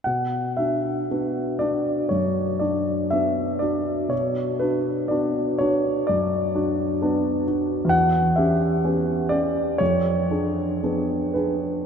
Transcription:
\new Staff \with { instrumentName = "Grand piano" } { \time 4/4 \key b \minor \tempo 4 = 60 << { fis''8 e''4 d''8 cis''8 d''8 e''8 d''8 | cis''8 b'8 d''8 cis''8 d''4. r8 | fis''8 e''4 d''8 cis''4. ces''8 | } \\ { b,8 <d' fis'>8 <b d' fis'>8 <d' fis'>8 fis,8 <d' fis'>8 <b d' fis'>8 <d' fis'>8 | b,8 <d' fis'>8 <b d' fis'>8 <d' fis'>8 fis,8 <d' fis'>8 <b d' fis'>8 <d' fis'>8 | e,8 <cis' g'>8 <b cis' g'>8 <cis' g'>8 f,8 <d' aes'>8 <ces' d' aes'>8 <d' aes'>8 | } >> }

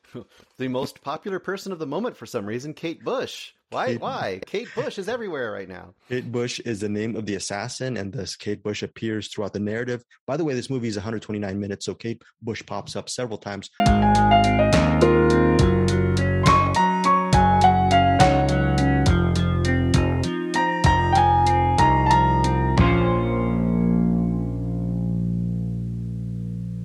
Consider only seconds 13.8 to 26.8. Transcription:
<<
  \new Staff \with { instrumentName = "Upright piano" } { \time 6/8 \key bes \minor \tempo 4. = 68 f''16 aes''8 f''8 ees''8. <f' bes'>4~ | <f' bes'>4 r8 <c''' des'''>8 bes''8 des'''8 | aes''8 ges''8 f''8 <des'' ges''>4. | r2 r8 bes''8 |
bes''8 <g'' aes''>4 bes''8 <a'' bes''>4 | r2. | r2. | }
  \new Staff \with { instrumentName = "Clean electric guitar" } { \time 6/8 \key bes \minor <aes c' ees'>8 aes8 c'8 ees'8 aes8 c'8 | ges8 ges8 des'8 ees'8 ges8 des'8 | ges8 ges8 des'8 ees'8 ges8 des'8 | f8 f8 c'8 ees'8 f8 c'8 |
f8 f8 c'8 ees'8 f8 c'8 | <bes, f bes des' f' c''>2.~ | <bes, f bes des' f' c''>2. | }
  \new Staff \with { instrumentName = "Picked electric bass" } { \clef bass \time 6/8 \key bes \minor aes,,4. ees,4. | ges,,4. ges,,8 r4 | ges,,4. des,4. | f,,4. f,,8 r4 |
f,,4. c,4. | bes,,2.~ | bes,,2. | }
  \new DrumStaff \with { instrumentName = "Drums" } \drummode { \time 6/8 <hh bd>8 hh8 hh8 <hh bd sn>8 hh8 hh8 | <hh bd>8 hh8 hh8 <hh bd sn>8 hh8 hh8 | <hh bd>8 hh8 hh8 <hh bd sn>8 hh8 hh8 | <hh bd>8 hh8 hh8 <hh bd>8 hh8 hh8 |
<hh bd>8 hh8 hh8 <hh bd>8 hh8 hh8 | <bd tomfh>4. r4. | r4. r4. | }
>>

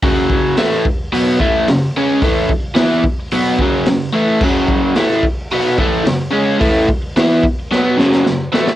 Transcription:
<<
  \new Staff \with { instrumentName = "Overdriven electric guitar" } { \clef bass \time 4/4 \key fis \minor \tempo 4 = 109 <fis, cis fis>4 <a, e a>8 r8 <b, fis b>8 <a, e a>8 <fis, cis>8 <cis gis cis'>8 | <a, e a>8 r8 <e b e'>8 r8 <b, fis b>8 <fis, cis fis>8 <fis, cis>8 <a, e a>8 | <fis, cis fis>4 <a, e a>8 r8 <b, fis b>8 <a, e a>8 <fis, cis>8 <cis gis cis'>8 | <a, e a>8 r8 <e b e'>8 r8 <b, fis b>8 <fis, cis fis>8 <fis, cis>8 <a, e a>8 | }
  \new DrumStaff \with { instrumentName = "Drums" } \drummode { \time 4/4 <hho bd>8 bd8 <hho sn>16 sn16 bd8 hho8 bd8 <hho sn>4 | <hho bd>8 bd8 <hho sn>16 sn16 bd8 hho8 bd8 <hho sn>4 | <cymc bd>8 bd8 <hho sn>16 sn16 bd8 hho8 bd8 <hho sn>4 | <hho bd>8 bd8 <hho sn>16 sn16 bd8 sn8 sn16 sn16 sn8 sn16 sn16 | }
>>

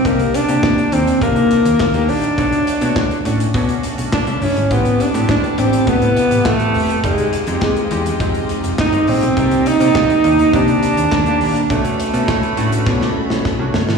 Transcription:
<<
  \new Staff \with { instrumentName = "String section" } { \time 4/4 \key c \lydian \tempo 4 = 103 r1 | r1 | <g' a' b' a''>1 | <aes f' ees'' g''>1 |
<ees c'' d'' bes''>1 | <a' b' cis'' b''>1 | }
  \new Staff \with { instrumentName = "Analog polysynth" } { \time 4/4 \key c \lydian <bes d' ees' g'>8 r16 <ees bes d' g'>8 r16 <bes d' ees' a'>8 <bes d' ees' f'>4 r16 <bes d' ees' g'>8 r16 | <a d' fis' cis''>8 r16 <a d' fis' cis''>8 r16 <a cis' d' fis'>8 <a cis' d' fis'>4 r16 <a cis' d' e'>8 r16 | <b c' e' g'>8 r16 <b c' e' g'>8 r16 <b c' e' g'>8 <c b e' g'>4 r16 <b c' e' g'>8 r16 | <aes c' ees' g'>8 r16 <aes c' ees' g'>8 r16 <aes c' ees' g'>8 <aes c' ees' g'>4 r16 <aes c' ees' g'>8 r16 |
<bes d' ees' g'>8 r16 <bes ees' g' d''>8 r16 <bes d' ees' g'>8 <ees bes d' g'>4 r16 <ees bes d' g'>8 r16 | <a cis' d' fis'>8 r16 <a cis' d' fis'>8 r16 <a cis' d' fis'>8 <a cis' d' fis'>4 r16 <a cis' d' fis'>8 r16 | }
  \new Staff \with { instrumentName = "Alto saxophone" } { \time 4/4 \key c \lydian bes8 d'4 c'8 bes4. d'8~ | d'4. r4. d'8 cis'8 | b8 d'8 d'8 c'8 b4 a4 | aes4 aes4. r8 ees'8 c'8~ |
c'8 ees'4. d'2 | a2. r4 | }
  \new Staff \with { instrumentName = "FM bass" } { \clef bass \time 4/4 \key c \lydian c,8 r16 c16 r8 ees,8 c8 r16 ees,16 ees,8 bes,,8 | b,,8 r16 b,16 r8 a,8 b,8 r16 b,,16 r16 c,16 g,,16 gis,,16 | a,,8 r16 a,16 r8 a,,8 a,8 r16 a,,16 a,,8 e,,8 | f,,8 r16 f,16 r8 e,8 f,8 r16 f,,16 r16 g,,16 bes,,16 b,,16 |
c,8 r16 c16 r8 ees,8 c8 r16 ees,16 ees,8 bes,,8 | b,,8 r16 b,16 r8 a,8 b,8 r16 b,,16 r16 c,16 g,,16 gis,,16 | }
  \new DrumStaff \with { instrumentName = "Drums" } \drummode { \time 4/4 <hh bd>16 hh16 hh16 hh16 <hc bd sn>16 hh16 hh16 hh16 <hh bd>16 hh16 hh16 hh16 <hc bd sn>16 hh16 hho16 hh16 | <hh bd>16 hh16 hh16 hh16 <hc bd sn>16 hh16 hh16 hh16 <hh bd>16 hh16 hh16 hh16 <hc bd sn>16 hh16 hho16 hh16 | <hh bd>16 hh16 hh16 hh16 <hc bd sn>16 hh16 hh16 hh16 <hh bd>16 hh16 hh16 hh16 <hc bd sn>16 hh16 hho16 hh16 | <hh bd>16 hh16 hh16 hh16 <hc bd sn>16 hh16 hh16 hh16 <hh bd>16 hh16 hh16 hh16 <hc bd sn>16 hh16 hho16 hh16 |
<hh bd>16 hh16 hh16 hh16 <hc bd sn>16 hh16 hh16 hh16 <hh bd>16 hh16 hh16 hh16 <hc bd sn>16 hh16 hho16 hh16 | <hh bd>16 hh16 hh16 hh16 <hc bd sn>16 hh16 hh16 hh16 <bd sn>16 sn8 sn16 <bd sn>8 sn16 sn16 | }
>>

